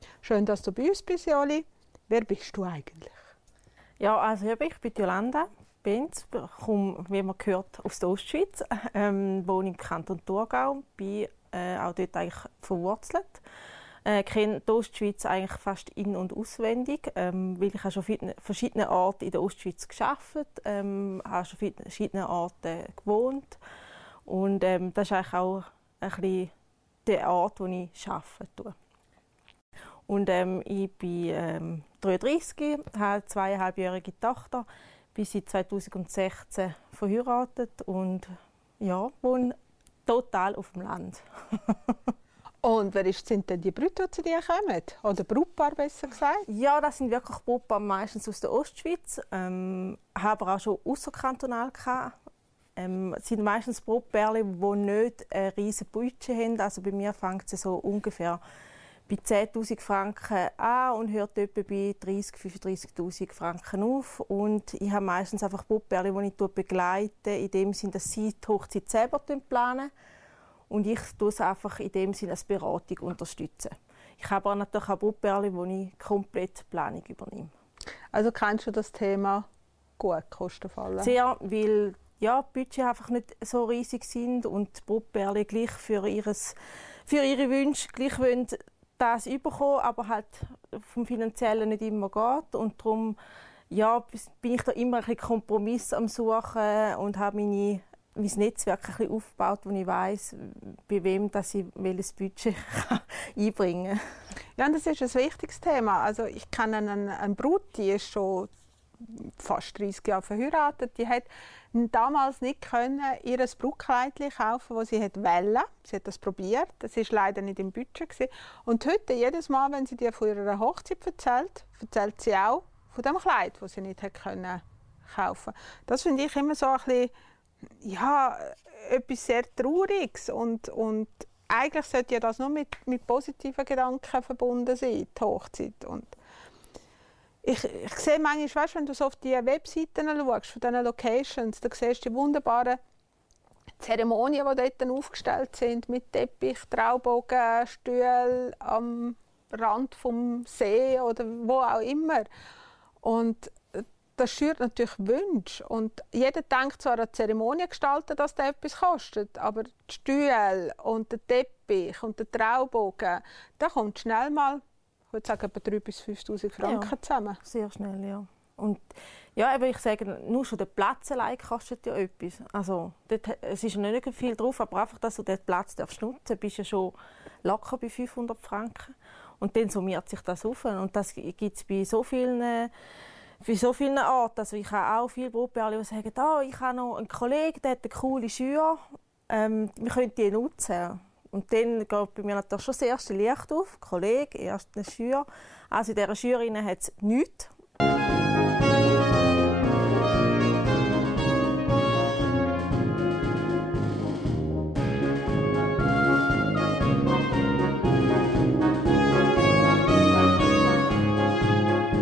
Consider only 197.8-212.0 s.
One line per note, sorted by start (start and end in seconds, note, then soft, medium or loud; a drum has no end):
197.80 198.00 C#2 loud
197.80 198.04 G#3 loud
197.80 197.92 G#3 medium
197.80 197.92 F4 medium
197.80 197.92 G#4 medium
197.80 197.93 F5 loud
197.97 198.61 G#5 loud
198.08 198.51 G#1 loud
198.08 198.20 F4 medium
198.08 concert bass drum medium
198.08 snare medium
198.33 198.43 G#3 medium
198.33 198.45 D#4 medium
198.33 198.43 F4 medium
198.33 198.43 G#4 medium
198.47 snare medium
198.59 199.03 A#1 loud
198.59 199.07 C#4 loud
198.59 198.96 C#5 loud
198.59 concert bass drum medium
198.59 snare medium
198.85 198.95 A#3 medium
198.85 198.95 F4 medium
198.85 198.95 G#4 medium
198.85 snare medium
198.98 199.11 D#5 loud
198.98 snare medium
199.11 199.54 F2 loud
199.11 199.59 C4 medium
199.11 199.48 D#5 loud
199.11 concert bass drum medium
199.11 snare medium
199.24 snare medium
199.37 199.46 A#3 medium
199.37 199.46 F4 medium
199.37 199.46 G#4 medium
199.37 snare medium
199.51 199.63 F5 medium
199.62 200.05 A#1 loud
199.62 200.65 A#3 loud
199.62 200.01 C#5 loud
199.62 concert bass drum medium
199.62 snare medium
199.88 199.97 A#3 medium
199.88 199.98 D#4 medium
199.88 199.97 G4 medium
200.01 200.37 D#5 loud
200.14 200.57 A#1 loud
200.14 concert bass drum medium
200.14 snare medium
200.40 200.49 A#3 medium
200.40 200.49 D#4 medium
200.40 200.49 G4 medium
200.40 200.52 C#5 loud
200.52 200.58 D#5 loud
200.52 snare medium
200.65 201.08 C2 medium
200.65 201.13 G#3 medium
200.65 201.01 C5 loud
200.65 concert bass drum medium
200.65 snare medium
200.65 crash soft
200.91 201.01 G#3 medium
200.91 201.01 D#4 medium
200.91 snare medium
201.04 201.11 C#5 loud
201.04 snare medium
201.16 201.60 C2 medium
201.16 201.64 D#4 medium
201.16 201.52 C#5 loud
201.16 concert bass drum medium
201.16 snare medium
201.29 snare medium
201.42 201.52 G#3 medium
201.42 201.52 D#4 medium
201.42 snare medium
201.56 201.68 D#5 medium
201.68 202.11 A#1 medium
201.68 201.92 C#4 medium
201.68 202.41 C#5 loud
201.68 concert bass drum medium
201.68 snare medium
201.94 202.03 F3 medium
201.94 202.03 C#4 medium
201.94 202.06 D#4 medium
201.94 202.03 F4 medium
202.19 202.62 F2 medium
202.19 202.67 C#4 medium
202.19 concert bass drum medium
202.19 snare medium
202.45 202.55 F3 medium
202.45 202.55 C#4 medium
202.45 202.69 F4 medium
202.45 202.55 F4 medium
202.58 snare medium
202.71 203.14 G#1 medium
202.71 204.46 F4 medium
202.71 204.46 G#4 medium
202.71 concert bass drum medium
202.71 snare medium
202.97 203.06 G#3 medium
202.97 203.06 C#4 medium
202.97 203.06 F4 medium
202.97 snare soft
203.10 snare medium
203.22 203.65 G#1 medium
203.22 concert bass drum medium
203.22 snare medium
203.35 snare medium
203.48 203.57 G#3 medium
203.48 203.58 C#4 medium
203.48 203.58 F4 medium
203.48 snare soft
203.74 204.12 G#1 medium
203.74 concert bass drum medium
203.74 snare medium
204.00 204.09 G#3 medium
204.00 204.09 C4 medium
204.00 204.09 D#4 medium
204.25 204.68 D#2 medium
204.25 concert bass drum medium
204.25 snare medium
204.50 204.60 G#3 medium
204.50 204.60 C4 medium
204.50 204.60 D#4 medium
204.76 205.19 C#2 medium
204.76 205.00 C#4 medium
204.76 205.24 G#4 loud
204.76 205.29 G#5 medium
204.76 concert bass drum medium
204.76 snare medium
204.76 crash medium
205.01 205.10 G#3 medium
205.01 205.11 G#3 medium
205.01 205.11 C#4 medium
205.01 205.11 F4 medium
205.01 205.29 F4 medium
205.01 snare medium
205.14 snare medium
205.27 205.70 G#1 medium
205.27 205.80 G#4 medium
205.27 205.79 C#5 loud
205.27 205.77 C#6 medium
205.27 concert bass drum medium
205.27 snare medium
205.53 205.62 G#3 medium
205.53 205.62 C#4 medium
205.53 205.62 F4 medium
205.53 snare medium
205.78 206.21 C#2 medium
205.78 206.06 F4 medium
205.78 206.56 F5 loud
205.78 206.56 F6 loud
205.78 concert bass drum medium
205.78 snare medium
206.04 206.14 G#3 medium
206.04 206.13 G#3 medium
206.04 206.83 C#4 medium
206.04 206.13 C#4 medium
206.04 206.14 C#4 medium
206.04 206.14 F4 medium
206.30 206.73 G#1 medium
206.30 concert bass drum medium
206.30 snare medium
206.55 206.65 G#3 medium
206.55 206.64 G#3 medium
206.55 206.65 C#4 medium
206.55 206.64 C#4 medium
206.55 206.65 F4 medium
206.55 206.79 D#5 loud
206.55 206.81 D#6 medium
206.55 snare medium
206.68 snare medium
206.80 207.24 C#2 medium
206.80 207.31 A#3 medium
206.80 206.92 C#5 loud
206.80 206.87 C#6 medium
206.80 concert bass drum medium
206.80 snare medium
206.80 crash soft
207.06 207.16 F#3 medium
207.06 207.16 D#4 medium
207.06 207.16 F#4 medium
207.06 207.30 C5 loud
207.06 207.30 C6 medium
207.06 snare medium
207.20 snare medium
207.32 207.75 C#2 medium
207.32 207.44 C#4 medium
207.32 207.83 A#4 loud
207.32 207.79 A#5 medium
207.32 concert bass drum medium
207.32 snare medium
207.57 207.66 F#3 medium
207.57 207.67 F#3 medium
207.57 207.67 D#4 medium
207.57 207.69 D#4 medium
207.57 207.67 F#4 medium
207.57 snare medium
207.82 208.26 C2 loud
207.82 208.36 F4 loud
207.82 208.56 G#4 loud
207.82 208.56 G#5 loud
207.82 concert bass drum medium
207.82 snare medium
208.08 208.17 F#3 medium
208.08 208.18 G#3 medium
208.08 208.18 D#4 medium
208.08 208.19 F#4 medium
208.34 208.77 C2 loud
208.34 208.85 D#4 medium
208.34 concert bass drum medium
208.34 snare medium
208.60 208.69 F#3 medium
208.60 208.69 G#3 medium
208.60 208.69 D#4 medium
208.60 208.69 F#4 medium
208.60 snare medium
208.73 snare medium
208.85 209.28 C#2 loud
208.85 209.13 F4 loud
208.85 209.33 G#4 loud
208.85 209.33 G#5 loud
208.85 concert bass drum medium
208.85 snare medium
208.85 crash soft
209.11 209.20 F3 medium
209.11 209.20 G#3 medium
209.11 209.20 C#4 medium
209.11 209.20 F4 medium
209.11 209.36 F#4 loud
209.11 snare medium
209.24 snare medium
209.36 209.79 G#1 loud
209.36 209.89 F4 loud
209.36 209.84 C#5 loud
209.36 209.89 C#6 loud
209.36 concert bass drum medium
209.36 snare medium
209.62 209.71 F3 medium
209.62 209.72 G#3 medium
209.62 209.71 C#4 medium
209.62 209.72 C#4 medium
209.62 209.71 F4 medium
209.62 snare medium
209.87 210.30 F#2 loud
209.87 210.12 D#4 loud
209.87 210.35 D#5 loud
209.87 210.41 D#6 loud
209.87 concert bass drum medium
209.87 snare medium
210.13 210.23 F#3 loud
210.13 210.23 A#3 medium
210.13 210.22 A#3 medium
210.13 210.37 C#4 medium
210.13 210.23 C#4 medium
210.13 210.23 F#4 medium
210.39 210.82 C#2 loud
210.39 210.63 D#4 medium
210.39 210.87 C#5 loud
210.39 210.89 C#6 loud
210.39 concert bass drum medium
210.39 snare medium
210.64 210.74 F#3 medium
210.64 210.74 A#3 medium
210.64 210.90 C#4 medium
210.64 210.74 C#4 medium
210.64 210.74 F#4 medium
210.64 snare medium
210.77 snare medium
210.89 211.33 G#2 medium
210.89 212.02 F4 loud
210.89 212.02 G#4 loud
210.89 212.02 G#5 loud
210.89 concert bass drum medium
210.89 snare medium
210.89 crash soft
211.16 211.25 F3 medium
211.16 211.25 G#3 medium
211.16 211.25 C#4 medium
211.16 211.25 F4 medium
211.16 snare medium
211.29 snare medium
211.41 211.79 G#2 medium
211.41 concert bass drum medium
211.41 snare medium
211.66 211.76 F3 medium
211.66 211.77 G#3 medium
211.66 211.76 C#4 medium
211.66 211.77 C#4 medium
211.66 211.77 F4 medium
211.66 snare medium
211.92 212.02 G#2 medium
211.92 concert bass drum medium
211.92 snare medium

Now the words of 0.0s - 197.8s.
Schön, dass du bei uns bist, Joli. Wer bist du eigentlich? Ja, also ich bin Jolanda Benz, komme, wie man gehört, aus der Ostschweiz, ähm, wohne im Kanton Thurgau, bin äh, auch dort eigentlich verwurzelt äh, kenne die Ostschweiz eigentlich fast in- und auswendig, ähm, weil ich habe schon verschiedene Orte in der Ostschweiz geschafft, ähm, habe schon verschiedene Orte gewohnt und ähm, das ist eigentlich auch ein bisschen der Ort, wo ich arbeite. Und ähm, ich bin ähm, 33, habe eine zweieinhalbjährige Tochter, bin seit 2016 verheiratet und ja, wohne total auf dem Land. Und wer ist, sind denn die Brüder, die zu dir kommen? Oder Brutpaar besser gesagt? Ja, das sind wirklich Brutpaar meistens aus der Ostschweiz. Ähm, habe aber auch schon außerkantonal gehabt. Ähm, sind meistens Brutpaare, die nicht ein riesiges Budget haben. Also bei mir fängt es so ungefähr bei 10'000 Franken an und hört etwa bei 30'000, 35'000 Franken auf. Und ich habe meistens einfach Brutpaare, die ich begleite, in dem Sinne, dass sie die Hochzeit selber planen und ich tue es einfach in dem Sinne als Beratung unterstützen. Ich habe aber natürlich auch Brutperle, wo ich komplett die Planung übernehme. Also kennst du das Thema gut, Kostenfallen? Sehr, weil ja, die Budget einfach nicht so riesig sind und die Brutperle gleich für, ihres, für ihre Wünsche gleich wollen das überkommen, aber halt vom Finanziellen nicht immer geht und darum ja, bin ich da immer ein bisschen Kompromiss am Suchen und habe meine mein Netzwerk ein bisschen aufgebaut, wo ich weiß, bei wem dass ich welches Budget einbringen kann. Ja, das ist ein wichtiges Thema. Also ich kenne eine, eine Brut, die ist schon fast 30 Jahre verheiratet. Die hat damals nicht können ihr Brutkleid kaufen, das sie wollte. Sie hat das probiert. Das ist leider nicht im Budget gewesen. Und heute jedes Mal, wenn sie dir von ihrer Hochzeit erzählt, erzählt sie auch von dem Kleid, das sie nicht hat können kaufen. Das finde ich immer so ein bisschen ja, etwas sehr Trauriges und, und eigentlich sollte ja das nur mit, mit positiven Gedanken verbunden sein, die Hochzeit. Und ich, ich sehe manchmal, weißt, wenn du so auf die Webseiten schaust, von diesen Locations, da siehst du die wunderbaren Zeremonien, die dort aufgestellt sind, mit Teppich, Traubogen, Stühlen am Rand vom See oder wo auch immer. Und das schürt natürlich Wünsche. Und jeder denkt zwar an die Zeremonie gestalten, dass das etwas kostet, aber die Stühle und der Teppich und der Traubogen, da kommt schnell mal, ich würde sagen, etwa 3'000 bis 5'000 Franken ja, zusammen. sehr schnell, ja. Und ja, aber ich sage, nur schon der Platz allein kostet ja etwas. Also, dort, es ist ja nicht viel drauf, aber einfach, dass du den Platz darfst nutzen bist ja schon locker bei 500 Franken. Und dann summiert sich das auf. Und das gibt es bei so vielen... Äh, für so viele Arten. Also ich habe auch viele Brutpaare, die sagen, oh, ich habe noch einen Kollegen, der hat eine coole Schür, ähm, wir können die nutzen. Und dann geht bei mir natürlich schon das erste Licht auf, Kollege, erst eine Schür. Also in dieser Schür hat es nichts,